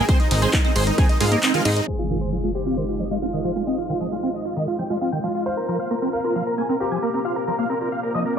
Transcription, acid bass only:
0.09 C4
0.31 D#3
0.42 G#3
0.53 A#3
0.65 C4
0.98 D#3
1.21 G#3
1.32 A#3
1.43 C4
1.54 D#3
1.65 G#3
2.10 D#3
2.32 F3
2.44 G#3
2.66 C4
2.77 D#3
3.00 F3
3.11 G#3
3.22 C4
3.33 D#3
3.45 F3
3.56 G#3
3.67 C4
3.89 D#3
4.01 F3
4.12 G#3
4.23 C4
4.56 D#3
4.79 F3
4.90 G#3
5.01 C4
5.12 D#3
5.24 F3
5.68 F3
5.91 A#3
6.02 C4
6.24 F4
6.35 F3
6.58 A#3
6.69 C4
6.80 F4
6.92 F3
7.03 A#3
7.14 C4
7.25 F4
7.48 F3
7.59 A#3
7.70 C4
7.81 F4
8.15 F3

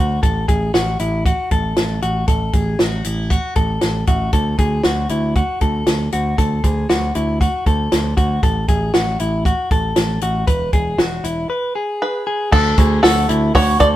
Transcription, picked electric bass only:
Already playing: D2
0.23 A1
0.49 A1
0.74 A1
1.00 A1
1.52 A1
1.77 A1
2.02 A1
2.28 A1
2.54 A1
2.80 A1
3.06 A1
3.56 A1
3.83 A1
4.08 A1
4.33 D2
4.59 D2
4.85 D2
5.10 D2
5.62 D2
5.87 D2
6.13 D2
6.39 D2
6.64 D2
6.90 D2
7.15 D2
7.66 D2
7.92 D2
8.17 D2
8.43 A1
8.69 A1
8.95 A1
9.20 A1
9.71 A1
9.97 A1
10.22 A1
10.48 E1
10.73 E1
10.98 E1
11.24 E1
12.53 D2
12.78 D2
13.04 D2
13.29 D2
13.55 D2
13.81 D2

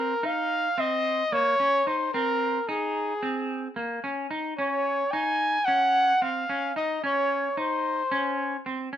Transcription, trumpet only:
Already playing: A#4
0.25 F5
0.79 D#5
1.33 C#5
1.87 C5
2.14 A#4
2.69 G#4
4.58 C#5
5.12 G#5
5.65 F#5
6.22 F5
6.77 D#5
7.05 C#5
7.58 C5

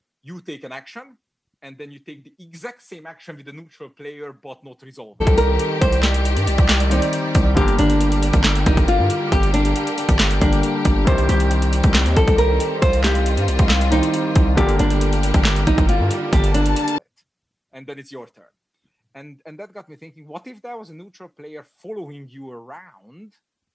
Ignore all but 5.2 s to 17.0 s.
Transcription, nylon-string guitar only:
Already playing: A4
5.38 A#4
5.81 C5
6.04 G4
6.91 D#4
7.56 G4
7.79 D4
8.66 D#4
8.88 F4
9.32 G4
9.54 D4
10.41 D4
11.08 C5
11.29 G4
12.16 A4
12.38 A#4
12.82 C5
13.04 G4
13.92 D#4
14.57 G4
14.80 D4
15.67 D#4
15.89 F4
16.33 G4
16.54 D4

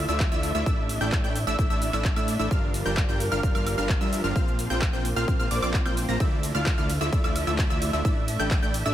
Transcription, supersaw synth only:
0.09 A3 E4 F4 D5 E5
0.32 A3 E4 F4 D5 E5
0.55 A3 E4 F4 D5 E5
0.66 A3 D4 E4 D5 E5
1.01 A3 D4 E4 D5 G5
1.24 A3 D4 E4 D5 G5
1.47 A3 D4 E4 D5 E5
1.59 A3 D4 E4 D5 E5
1.70 A3 D4 E4 D5 E5
1.93 A3 D4 E4 D5 E5
2.16 A3 D4 E4 D5 E5
2.39 A3 D4 E4 D5 E5
2.51 G3 D4 F4 A#4 F5
2.86 G3 D4 F4 A#4 G5
3.09 G3 D4 F4 A#4 G5
3.32 G3 D4 F4 A#4 F5
3.43 G3 D4 F4 A#4 F5
3.55 G3 D4 F4 A#4 F5
3.78 G3 D4 F4 A#4 F5
4.01 G3 D4 F4 A#4 E5
4.24 G3 D4 F4 A#4 F5
4.36 A#3 C4 F4 C5 F5
4.70 A#3 C4 F4 C5 G5
4.93 A#3 C4 F4 C5 G5
5.16 A#3 C4 F4 C5 F5
5.28 A#3 C4 F4 C5 F5
5.39 A#3 C4 F4 C5 F5
5.51 A#3 C4 F4 C5 D5
5.62 A#3 C4 F4 C5 D5
5.86 A#3 C4 F4 C5 G5
6.09 A#3 C4 F4 C5 A#5
6.20 A3 E4 F4 D5 E5
6.55 A3 E4 F4 D5 F5
6.78 A3 E4 F4 D5 F5
7.01 A3 E4 F4 D5 E5
7.12 A3 E4 D5 E5
7.24 A3 E4 F4 D5 E5
7.47 A3 E4 F4 D5 E5
7.70 A3 E4 F4 D5 E5
7.93 A3 E4 F4 D5 E5
8.05 A3 D4 E4 D5 E5
8.40 A3 D4 E4 D5 G5
8.63 A3 D4 E4 D5 G5
8.86 A3 D4 E4 D5 E5

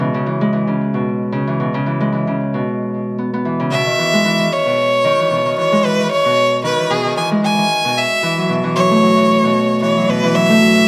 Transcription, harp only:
Already playing: G#3
0.00 B2
0.14 C#3
0.26 E3
0.41 G#3
0.53 E3
0.67 C#3
0.94 B2
1.32 C#3
1.47 E3
1.60 B2
1.74 C#3
1.86 E3
2.00 G#3
2.12 E3
2.27 C#3
2.54 B2
3.18 B3
3.33 B3
3.45 E3
3.60 C#3
3.72 B2
3.86 D#3
3.98 E3
4.13 G#3
4.25 E3
4.39 D#3
4.66 B2
5.04 D#3
5.19 E3
5.31 B2
5.46 D#3
5.58 E3
5.72 G#3
5.84 E3
5.99 D#3
6.25 B2
6.64 D#3
6.79 E3
6.90 B2
7.05 D#3
7.17 E3
7.32 G#3
7.43 E3
7.58 D#3
7.85 B2
8.23 E3
8.38 F#3
8.49 B2
8.64 E3
8.75 F#3
8.91 A3
9.02 F#3
9.17 E3
9.43 B2
9.82 E3
9.97 F#3
10.08 B2
10.23 E3
10.34 F#3
10.50 A3
10.61 F#3
10.76 E3

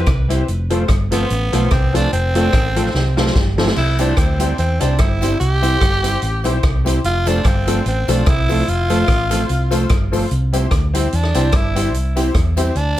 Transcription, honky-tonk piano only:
0.29 C4 E4 G4 C5
0.70 C4 F4 A4 C5
1.11 C4 F4 A4 C5
1.52 C4 F4 A4 C5
1.93 C4 F4 A4 C5
2.35 C4 F4 A4 C5
2.76 C4 F4 A4 C5
3.17 C4 F4 A4 C5
3.58 C4 F4 A4 C5
3.99 C4 E4 G4 C5
4.39 C4 E4 G4 C5
4.80 C4 E4 G4 C5
5.21 C4 E4 G4 C5
5.62 C4 E4 G4 C5
6.03 C4 E4 G4 C5
6.44 C4 E4 G4 C5
6.85 C4 E4 G4 C5
7.26 C4 F4 A4 C5
7.67 C4 F4 A4 C5
8.08 C4 F4 A4 C5
8.49 C4 F4 A4 C5
8.89 C4 F4 A4 C5
9.30 C4 F4 A4 C5
9.70 C4 F4 A4 C5
10.12 C4 F4 A4 C5
10.53 C4 E4 G4 C5
10.94 C4 E4 G4 C5
11.34 C4 E4 G4 C5
11.75 C4 E4 G4 C5
12.16 C4 E4 G4 C5
12.57 C4 E4 G4 C5

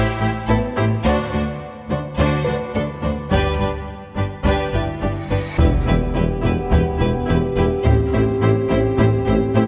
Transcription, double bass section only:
0.20 A1
0.48 A1
0.77 A1
1.05 D2
1.34 D2
1.90 D2
2.18 D2
2.46 D2
2.75 D2
3.03 D2
3.31 G1
3.60 G1
4.16 G1
4.44 G1
4.74 G1
5.01 G1
5.30 G1
5.59 E1
5.87 E1
6.16 E1
6.44 E1
6.72 E1
7.00 E1
7.29 E1
7.57 E1
7.85 A1
8.14 A1
8.42 A1
8.70 A1
8.99 A1
9.27 A1
9.55 A1

